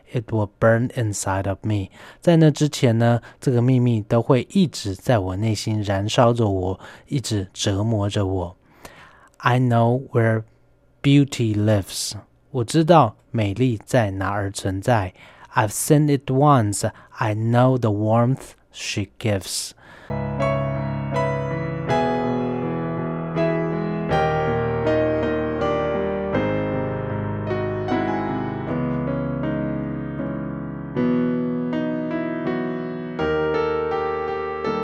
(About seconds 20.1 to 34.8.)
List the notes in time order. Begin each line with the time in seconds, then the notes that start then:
Already playing: C#2 G#2 B4 E5 G#5 B5
20.38 C#3 C#5 E5 C#6
20.74 G#2
21.12 C#3 B4 E5
21.16 B5
21.50 E3
21.87 E1 E2 G#4 B4 E5 G#5
22.24 B2
22.62 E3
22.97 B2
23.35 E3 E4 G#4 E5
23.72 G#3
24.09 D#1 D#2 G4 A#4 D#5 G5
24.47 A#2
24.85 D#3 D#4 D#5
25.22 A#2 D#4 D#5
25.59 D#3 D4 G4 D5
25.95 G3
26.33 G#1 G#2 C4 D#4 G#4 C5
26.71 C3
27.10 G#2
27.47 F#4 D#5
27.88 G#2 G#3 C4 E4 F#5
28.08 G#5
28.29 C3
28.67 C#2 E3 G#3 B3
29.07 C#4
29.43 G#3 D#4
30.19 E3 G#3 C#4
30.95 B2 E3 F#3 B3
31.73 D#4
32.11 E4
32.45 E3 F#3 B3 F#4
33.19 D#2 D#4 G4 A#4
33.54 A4
33.91 G4
34.28 G4
34.64 D#3 G3 A#3 A4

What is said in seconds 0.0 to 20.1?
it will burn inside of me。在那之前呢，这个秘密都会一直在我内心燃烧着我，一直折磨着我。I know where beauty lives。我知道美丽在哪儿存在。I've seen it once. I know the warmth she gives.